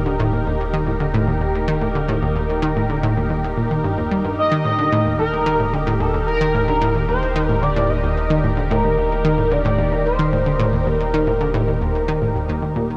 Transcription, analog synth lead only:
4.38 D#5
5.19 A#4
5.73 G4
6.00 A4
6.27 A#4
7.08 C5
7.48 A#4
7.62 D5
7.89 D#5
8.71 A#4
9.51 D5
10.06 C5
10.87 A#4

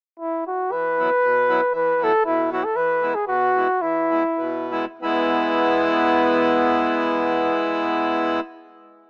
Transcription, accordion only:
0.70 E3
0.99 F#3 B3 E4
1.22 B2
1.49 F#3 B3 E4
1.73 E3
2.01 F#3 B3 E4
2.25 B2
2.52 F#3 B3 E4
2.75 E3
3.03 G#3 B3 E4
3.27 B2
3.56 G#3 B3 E4
3.81 E3
4.11 G#3 B3 E4
4.38 B2
4.72 G#3 B3 E4
5.02 G#3 B3 E4

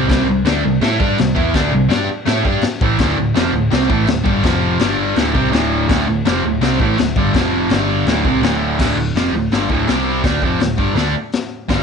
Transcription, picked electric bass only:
0.10 C2
0.28 C2
0.45 D2
0.64 C2
0.81 A2
1.01 G2
1.19 C2
1.36 E2
1.54 D2
1.71 C2
1.89 G2
2.08 muted picked electric bass stroke
2.27 A2
2.45 G2
2.63 muted picked electric bass stroke
2.81 A1
2.99 D1
3.16 D1
3.35 F1
3.53 D1
3.71 C2
3.90 A1
4.07 D1
4.26 G1
4.44 F1
4.79 G1
5.17 D1
5.35 C2
5.52 D1
5.90 D1
6.08 D1
6.26 F1
6.44 D1
6.61 C2
6.79 A1
6.98 D1
7.16 G1
7.34 F1
7.69 G1
8.06 D1
8.25 C2
8.41 D1
8.80 D1
8.95 D1
9.13 F1
9.31 D1
9.50 G1
9.69 D1
9.88 C2
10.24 D2
10.42 F1
10.60 D1
10.79 G1
10.94 D2
11.70 G1

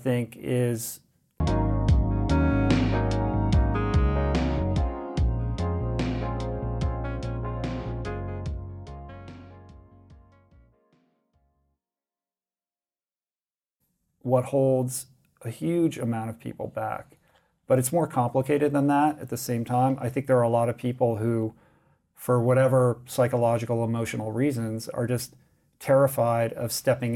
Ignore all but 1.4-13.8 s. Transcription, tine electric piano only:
1.46 F#3 A#3 C#4 D#4
2.29 F#3 A#3 C#4 D#4
2.92 F#3 A#3 C#4 D#4
3.53 F#3 A#3 C#4 D#4
4.15 F#3 A#3 C#4 D#4
4.76 G#3 C4 C#4 F4
5.58 G#3 C4 C#4 F4
6.21 G#3 C4 C#4 F4
6.81 G#3 C4 C#4 F4
7.43 G#3 C4 C#4 F4
8.05 G#3 A#3 C#4 F4
8.86 G#3 A#3 C#4 F4
9.49 G#3 A#3 C#4 F4
10.10 G#3 A#3 C#4 F4
10.72 G#3 A#3 C#4 F4
11.33 G#3 A#3 C#4 F4

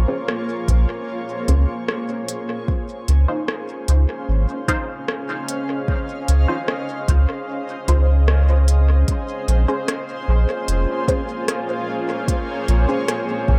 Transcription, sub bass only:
0.68 A#1
1.48 C#2
3.08 C#2
3.88 C#2
4.29 G#1
6.29 C#2
7.08 C#2
7.88 C#2
9.48 A#1
10.28 A#1
10.68 F1
12.68 A#1
13.48 A#1

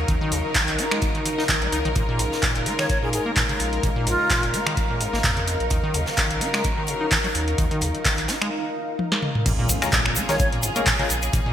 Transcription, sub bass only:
0.08 D#2
0.32 D#2
0.68 A#1
1.49 A#1
1.72 C#2
1.85 A#1
1.96 A#1
2.19 A#1
2.55 F1
3.60 A#1
3.83 A#1
4.07 A#1
4.43 F1
5.13 G#1
5.24 F2
5.60 A#1
5.71 D#2
5.94 D#2
6.30 A#1
7.35 D#2
7.58 D#2
7.82 D#2
8.18 A#1
9.46 A#1
9.69 A#1
10.06 F1
11.10 A#1
11.33 A#1

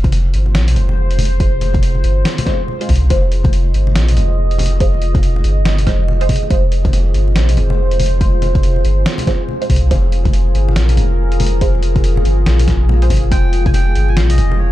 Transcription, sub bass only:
Already playing: F1
0.34 G1
0.55 A#1
0.76 F1
2.04 G1
2.89 C2
3.02 C2
3.10 F1
3.74 G1
3.95 A#1
4.17 F1
5.44 G1
5.87 F1
6.51 F1
7.14 G1
7.36 A#1
7.57 F1
8.85 G1
9.70 C2
9.83 C2
9.91 F1
10.55 G1
10.76 A#1
10.97 F1
12.25 G1
12.46 A#1
13.10 G#1
13.32 F1
13.96 G1
14.17 A#1
14.38 F1

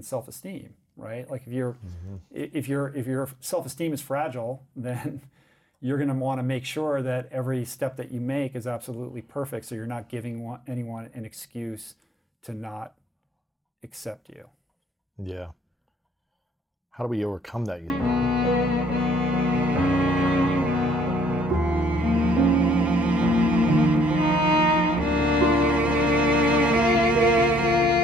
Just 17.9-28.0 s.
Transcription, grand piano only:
Already playing: A#2 F#3
18.00 B1 B2
18.22 B2
18.44 F#3
18.66 B2
18.89 F#3
19.12 B2
19.33 F#3
19.54 B2
19.75 F#2 F#3
19.98 B2
20.20 F#3
20.42 B2
20.62 F#3
20.86 B2
21.07 F#3
21.27 B2
21.50 D#1 D#2
21.72 D#3
21.94 A#2
22.15 D#3
22.36 F3
22.58 D#3
22.80 A#3
23.02 D#3
23.22 A#1 A#2
23.46 D#3
23.67 A#2
23.88 D#3
24.11 F3
24.31 D#3
24.53 A#3
24.74 D#3
24.96 D1
25.18 D3
25.39 A#2
25.61 D3
25.83 F3
26.04 D3
26.27 F3
26.50 D3
26.71 A#1 A#2
26.95 D3
27.15 A#2
27.38 D3
27.59 F3
27.81 D3

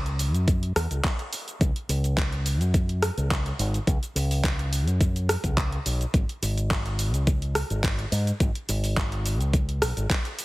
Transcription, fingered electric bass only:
Already playing: C#2
0.34 F#2
0.76 E2
0.91 C#2
1.61 C#2
1.89 C#2
2.61 F#2
3.17 C#2
3.59 G#1
3.87 C#2
4.15 C#2
4.87 F#2
5.44 C#2
5.86 B1
6.14 G#1
6.42 G#1
7.14 C#2
7.70 G#1
8.12 G#2
8.40 G#1
8.69 G#1
9.40 C#2
9.82 B1
9.97 G#1

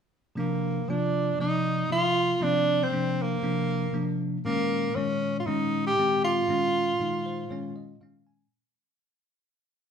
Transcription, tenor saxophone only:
0.38 A#3
0.89 D4
1.41 D#4
1.92 F4
2.43 D4
2.83 C4
3.22 A#3
4.45 A#3
4.95 C#4
5.40 F4
5.46 D#4
5.87 G4
6.24 F4

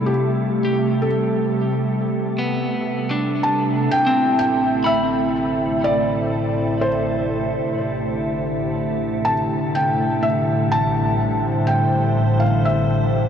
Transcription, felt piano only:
Already playing: E4
0.06 G4
1.02 A4
3.43 A5
3.91 G5
4.39 G5
4.86 E5
5.84 D5
6.81 C5
9.25 A5
9.75 G5
10.23 E5
10.72 A5
11.67 G5
12.40 F5
12.65 E5

